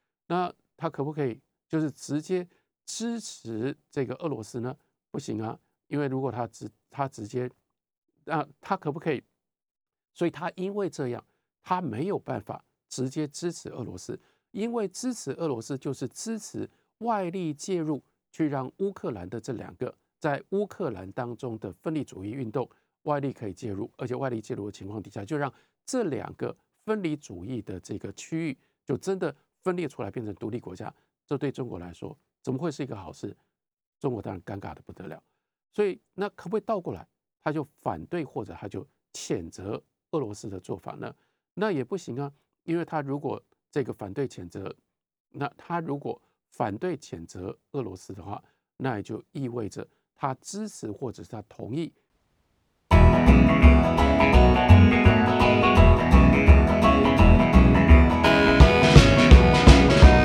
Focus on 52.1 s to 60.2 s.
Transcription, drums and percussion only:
58.60 kick loud
58.60 snare soft
58.82 snare soft
58.89 snare soft
58.96 kick medium
58.96 snare loud
58.96 hi-hat pedal medium
59.18 snare soft
59.31 kick loud
59.31 snare soft
59.53 snare soft
59.67 kick medium
59.67 snare loud
59.67 hi-hat pedal medium
59.89 snare soft
59.96 snare soft
60.02 kick loud
60.02 snare soft

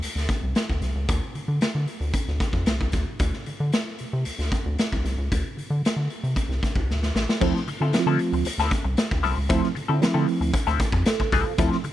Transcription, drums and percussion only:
0.02 closed hi-hat medium
0.17 snare soft
0.17 closed hi-hat soft
0.29 kick medium
0.29 snare soft
0.29 closed hi-hat medium
0.55 snare loud
0.55 closed hi-hat medium
0.69 kick medium
0.82 snare soft
0.82 closed hi-hat medium
1.09 kick loud
1.09 closed hi-hat loud
1.35 closed hi-hat medium
1.61 snare loud
1.61 closed hi-hat medium
1.88 closed hi-hat medium
2.02 closed hi-hat soft
2.13 kick medium
2.13 closed hi-hat medium
2.28 snare soft
2.40 kick medium
2.40 snare soft
2.40 closed hi-hat medium
2.53 kick medium
2.66 snare loud
2.66 closed hi-hat medium
2.81 kick medium
2.92 kick medium
2.92 snare soft
2.92 closed hi-hat medium
3.19 kick loud
3.19 closed hi-hat medium
3.33 snare soft
3.46 closed hi-hat medium
3.72 snare loud
3.72 closed hi-hat medium
3.99 closed hi-hat medium
4.25 closed hi-hat medium
4.39 snare soft
4.39 closed hi-hat soft
4.52 kick medium
4.52 snare soft
4.52 closed hi-hat medium
4.79 snare medium
4.79 closed hi-hat medium
4.92 kick medium
5.05 snare soft
5.05 closed hi-hat medium
5.32 kick loud
5.32 closed hi-hat medium
5.59 closed hi-hat medium
5.85 snare loud
5.85 closed hi-hat medium
6.10 closed hi-hat medium
6.24 closed hi-hat medium
6.36 kick medium
6.36 closed hi-hat medium
6.51 snare soft
6.63 kick medium
6.63 snare soft
6.63 closed hi-hat medium
6.75 kick medium
6.91 snare soft
7.03 snare medium
7.16 snare medium
7.29 snare medium
7.41 kick loud
7.41 crash loud
7.56 snare soft
7.68 closed hi-hat medium
7.93 snare loud
7.93 closed hi-hat medium
8.19 closed hi-hat medium
8.33 closed hi-hat medium
8.45 closed hi-hat medium
8.58 snare soft
8.58 closed hi-hat medium
8.71 kick medium
8.71 snare soft
8.71 closed hi-hat medium
8.97 snare loud
8.97 closed hi-hat medium
9.11 kick medium
9.23 snare soft
9.23 open hi-hat medium
9.49 kick loud
9.49 closed hi-hat loud
9.64 snare soft
9.76 closed hi-hat medium
10.02 snare loud
10.02 closed hi-hat medium
10.28 open hi-hat medium
10.42 closed hi-hat medium
10.54 kick loud
10.54 closed hi-hat medium
10.67 snare soft
10.67 closed hi-hat medium
10.80 kick loud
10.80 snare soft
10.80 closed hi-hat medium
10.92 kick loud
11.06 snare loud
11.06 closed hi-hat loud
11.20 kick medium
11.32 kick loud
11.32 snare soft
11.32 open hi-hat medium
11.58 kick loud
11.58 closed hi-hat loud
11.72 snare soft
11.84 closed hi-hat medium

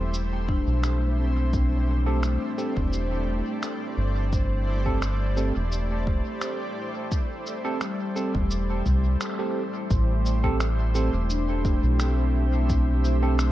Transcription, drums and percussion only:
0.14 shaker soft
0.49 kick loud
0.84 finger snap medium
0.84 shaker soft
1.53 kick loud
1.53 shaker soft
2.23 finger snap medium
2.23 shaker soft
2.58 shaker soft
2.77 kick medium
2.93 shaker soft
3.63 finger snap medium
3.63 shaker soft
4.33 kick loud
4.33 shaker soft
4.86 kick medium
5.02 finger snap medium
5.02 shaker soft
5.37 shaker soft
5.72 shaker soft
6.07 kick medium
6.41 finger snap medium
6.41 shaker soft
7.12 kick loud
7.12 shaker medium
7.46 shaker soft
7.81 finger snap medium
7.81 shaker soft
8.16 shaker soft
8.35 kick medium
8.51 shaker soft
8.86 kick medium
8.86 shaker soft
9.21 finger snap medium
9.21 shaker medium
9.90 kick loud
9.90 shaker medium
10.26 shaker soft
10.44 kick medium
10.60 finger snap medium
10.60 shaker medium
10.95 shaker soft
11.30 shaker medium
11.65 kick loud
11.65 shaker soft
12.00 finger snap medium
12.00 shaker medium
12.69 kick loud
12.69 shaker medium
13.04 shaker soft
13.39 finger snap medium
13.39 shaker medium

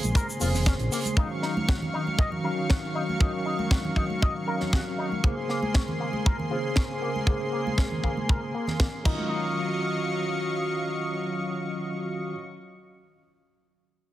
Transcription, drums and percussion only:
0.03 closed hi-hat medium
0.03 high conga medium
0.03 shaker medium
0.15 kick loud
0.15 closed hi-hat medium
0.15 shaker soft
0.30 shaker soft
0.41 open hi-hat loud
0.41 shaker medium
0.55 snare soft
0.55 open hi-hat medium
0.55 low conga medium
0.55 shaker soft
0.66 kick loud
0.66 snare loud
0.66 shaker soft
0.79 closed hi-hat soft
0.92 open hi-hat loud
0.92 shaker medium
1.05 closed hi-hat soft
1.05 high conga medium
1.05 shaker soft
1.17 kick loud
1.43 snare soft
1.57 high conga medium
1.69 kick loud
1.69 snare loud
1.82 low conga medium
2.07 high conga medium
2.19 kick loud
2.32 low conga medium
2.70 kick loud
2.70 snare loud
3.09 high conga medium
3.21 kick loud
3.59 high conga medium
3.71 kick loud
3.71 snare loud
3.85 low conga medium
3.96 kick medium
4.10 high conga medium
4.22 kick loud
4.60 snare soft
4.60 low conga medium
4.73 kick loud
4.73 snare loud
5.12 high conga medium
5.24 kick loud
5.49 snare soft
5.63 high conga medium
5.75 kick loud
5.75 snare loud
5.88 low conga medium
6.13 high conga medium
6.26 kick loud
6.39 low conga medium
6.76 kick loud
6.76 snare loud
7.16 high conga medium
7.27 kick medium
7.67 high conga medium
7.78 kick loud
7.78 snare loud
7.91 low conga medium
8.04 kick soft
8.17 high conga medium
8.29 kick loud
8.67 snare soft
8.67 low conga medium
8.80 kick loud
8.80 snare loud
9.05 kick loud
9.05 crash medium
9.19 high conga medium

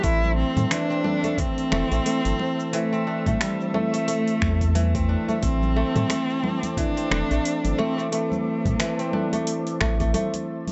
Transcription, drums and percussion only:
0.03 kick loud
0.03 open hi-hat medium
0.03 cabasa medium
0.24 high conga medium
0.24 cabasa soft
0.57 open hi-hat soft
0.57 low conga medium
0.57 cabasa medium
0.71 finger snap medium
0.71 open hi-hat medium
0.71 muted conga soft
0.71 cabasa medium
0.91 cabasa soft
1.04 low conga medium
1.23 open hi-hat soft
1.23 muted conga soft
1.23 high conga soft
1.23 cabasa medium
1.38 kick loud
1.38 open hi-hat medium
1.38 low conga medium
1.38 cabasa medium
1.58 open hi-hat soft
1.58 cabasa soft
1.72 finger snap medium
1.72 muted conga medium
1.72 low conga medium
1.92 open hi-hat soft
1.92 cabasa medium
2.06 open hi-hat medium
2.06 cabasa medium
2.25 open hi-hat soft
2.25 high conga soft
2.25 cabasa soft
2.40 muted conga medium
2.60 cabasa medium
2.73 open hi-hat medium
2.73 cabasa medium
2.93 cabasa soft
3.26 kick medium
3.26 open hi-hat soft
3.26 low conga medium
3.26 cabasa medium
3.41 finger snap medium
3.41 open hi-hat medium
3.41 muted conga soft
3.41 cabasa medium
3.61 cabasa soft
3.74 low conga medium
3.94 open hi-hat soft
3.94 cabasa medium
4.08 open hi-hat medium
4.08 cabasa medium
4.28 open hi-hat soft
4.28 cabasa soft
4.41 finger snap medium
4.41 kick loud
4.41 high conga medium
4.61 kick medium
4.61 open hi-hat soft
4.61 cabasa medium
4.75 open hi-hat medium
4.75 low conga medium
4.75 cabasa medium
4.95 kick loud
4.95 open hi-hat soft
4.95 high conga soft
4.95 cabasa soft
5.29 high conga medium
5.29 cabasa medium
5.43 kick loud
5.43 open hi-hat medium
5.43 cabasa medium
5.63 high conga medium
5.63 cabasa soft
5.96 open hi-hat soft
5.96 low conga medium
5.96 cabasa medium
6.10 finger snap medium
6.10 open hi-hat medium
6.10 muted conga medium
6.10 cabasa medium
6.30 cabasa soft
6.44 low conga medium
6.63 open hi-hat soft
6.63 muted conga soft
6.63 high conga soft
6.63 cabasa medium
6.77 kick loud
6.77 open hi-hat medium
6.77 low conga loud
6.77 cabasa medium
6.97 open hi-hat soft
6.97 cabasa soft
7.11 finger snap medium
7.11 muted conga medium
7.11 low conga medium
7.31 open hi-hat soft
7.31 cabasa medium
7.45 open hi-hat medium
7.45 cabasa medium
7.64 open hi-hat soft
7.64 high conga soft
7.64 cabasa soft
7.79 muted conga medium
7.99 cabasa medium
8.12 open hi-hat medium
8.12 cabasa medium
8.32 high conga medium
8.32 cabasa soft
8.65 kick medium
8.65 open hi-hat soft
8.65 low conga loud
8.65 low conga medium
8.65 cabasa medium
8.79 finger snap medium
8.79 open hi-hat medium
8.79 muted conga medium
8.79 cabasa medium
8.99 open hi-hat soft
8.99 cabasa soft
9.13 low conga medium
9.33 open hi-hat soft
9.33 muted conga soft
9.33 high conga soft
9.33 cabasa medium
9.47 open hi-hat medium
9.47 cabasa medium
9.67 open hi-hat soft
9.67 cabasa soft
9.81 finger snap medium
9.81 kick loud
9.81 high conga medium
10.00 kick medium
10.00 open hi-hat soft
10.00 low conga medium
10.00 cabasa medium
10.14 open hi-hat medium
10.14 low conga medium
10.14 cabasa medium
10.34 open hi-hat soft
10.34 high conga soft
10.34 cabasa soft
10.67 open hi-hat soft
10.67 high conga medium
10.67 cabasa medium

